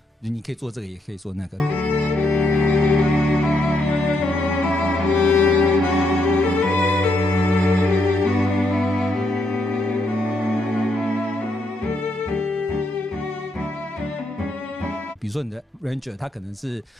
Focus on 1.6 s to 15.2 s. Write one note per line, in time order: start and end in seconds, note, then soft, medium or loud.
1.60 1.70 D3 medium
1.60 1.73 F#4 medium
1.71 4.18 D2 medium
1.71 4.23 F#3 medium
1.71 4.18 D4 medium
1.71 2.16 A4 medium
2.16 3.03 G4 medium
3.01 3.44 F#4 medium
3.43 3.83 E4 medium
3.81 4.24 D4 medium
4.21 6.64 E2 medium
4.21 6.62 G3 medium
4.21 6.59 C#4 medium
4.21 4.64 C#4 medium
4.63 5.04 E4 medium
5.03 5.81 G4 loud
5.82 6.25 F#4 medium
6.23 6.45 G4 medium
6.43 6.64 A4 medium
6.62 8.25 F#2 medium
6.62 8.27 F#3 medium
6.62 9.94 D4 medium
6.62 7.05 B4 loud
7.04 7.86 A4 medium
7.85 8.29 G4 medium
8.26 9.16 G2 medium
8.26 10.09 B3 medium
8.26 8.50 F#4 medium
8.49 8.72 D4 medium
8.71 9.15 E4 medium
9.15 11.63 A2 medium
9.15 10.09 G4 medium
10.07 11.63 A3 soft
10.07 10.55 D4 medium
10.07 10.98 F#4 medium
10.54 11.42 C#4 soft
10.96 11.43 E4 medium
11.41 11.84 B3 soft
11.41 11.85 F#4 medium
11.83 11.91 D2 soft
11.83 11.91 F#3 soft
11.83 11.92 D4 soft
11.83 12.30 A4 medium
12.27 12.35 D2 soft
12.27 12.35 F#3 soft
12.27 12.36 D4 soft
12.27 13.15 G4 medium
12.69 12.77 D2 soft
12.69 12.77 F#3 soft
12.69 12.78 D4 soft
13.11 13.20 D2 soft
13.11 13.19 F#3 soft
13.11 13.21 D4 soft
13.11 13.55 F#4 medium
13.55 13.63 D2 soft
13.55 13.63 F#3 soft
13.55 13.64 D4 soft
13.55 14.00 E4 medium
13.97 14.05 D2 soft
13.97 14.05 F#3 soft
13.97 14.06 D4 soft
13.97 14.20 D4 medium
14.19 14.41 B3 medium
14.39 14.47 E2 soft
14.39 14.47 G3 soft
14.39 14.83 C#4 medium
14.39 14.48 C#4 soft
14.81 14.89 E2 soft
14.81 14.89 G3 soft
14.81 14.90 C#4 soft
14.81 15.15 E4 medium